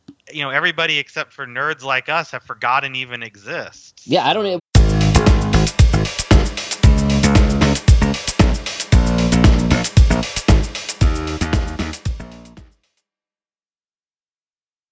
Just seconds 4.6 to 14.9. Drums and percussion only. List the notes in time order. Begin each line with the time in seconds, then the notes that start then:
4.75 kick, closed hi-hat, ride, shaker
4.89 shaker
5.01 open hi-hat
5.15 closed hi-hat, shaker
5.26 kick, snare, closed hi-hat, ride, shaker
5.41 shaker
5.53 open hi-hat
5.67 closed hi-hat, shaker
5.79 kick, closed hi-hat, ride, shaker
5.93 shaker
6.05 open hi-hat
6.19 closed hi-hat, shaker
6.31 kick, snare, closed hi-hat, ride, shaker
6.45 shaker
6.57 open hi-hat
6.71 closed hi-hat, shaker
6.83 kick, closed hi-hat, ride, shaker
6.98 shaker
7.10 open hi-hat
7.23 closed hi-hat, shaker
7.35 kick, snare, closed hi-hat, ride, shaker
7.50 shaker
7.61 snare, open hi-hat
7.75 closed hi-hat, shaker
7.88 kick, closed hi-hat, ride, shaker
8.02 shaker
8.14 open hi-hat
8.28 closed hi-hat, shaker
8.39 kick, snare, closed hi-hat, ride, shaker
8.54 shaker
8.66 open hi-hat
8.80 closed hi-hat, shaker
8.92 kick, closed hi-hat, ride, shaker
9.06 shaker
9.18 open hi-hat
9.32 closed hi-hat, shaker
9.44 kick, snare, closed hi-hat, ride, shaker
9.59 shaker
9.71 open hi-hat
9.84 closed hi-hat, shaker
9.97 kick, closed hi-hat, ride, shaker
10.11 shaker
10.23 open hi-hat
10.36 closed hi-hat, shaker
10.48 kick, snare, closed hi-hat, ride, shaker
10.63 shaker
10.75 open hi-hat
10.89 closed hi-hat, shaker
11.01 kick, closed hi-hat, ride, shaker
11.15 shaker
11.27 open hi-hat
11.41 closed hi-hat, shaker
11.53 kick, snare, closed hi-hat, ride, shaker
11.67 shaker
11.79 snare, open hi-hat
11.93 closed hi-hat, shaker
12.05 kick, closed hi-hat, ride, shaker
12.20 shaker
12.32 open hi-hat
12.45 closed hi-hat, shaker
12.57 kick, snare, closed hi-hat, ride, shaker
12.72 shaker
12.83 open hi-hat
12.97 closed hi-hat, shaker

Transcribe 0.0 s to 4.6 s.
you know everybody except for nerds like us have forgotten even exists. Yeah, I don't.